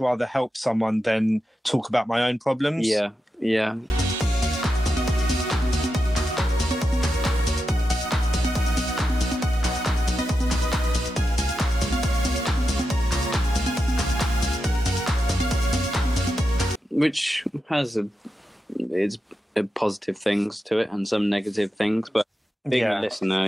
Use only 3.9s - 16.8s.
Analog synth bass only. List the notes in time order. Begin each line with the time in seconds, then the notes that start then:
3.99 F#2
4.42 D#2
4.86 D#2
5.30 D#2
5.73 D#2
6.17 D#2
6.60 D#2
7.03 D#2
7.47 D#2
7.90 B1
8.34 B1
8.77 B1
9.21 B1
9.64 B1
10.08 B1
10.51 B1
10.95 B1
11.38 C#2
11.82 C#2
12.25 C#2
12.69 C#2
13.12 C#2
13.55 C#2
13.99 C#2
14.42 C#2
14.86 F#2
15.29 F#2
15.73 F#2
16.16 F#2
16.60 F#2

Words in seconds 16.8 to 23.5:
Which has a it's positive things to it and some negative things, but being yeah. a listener,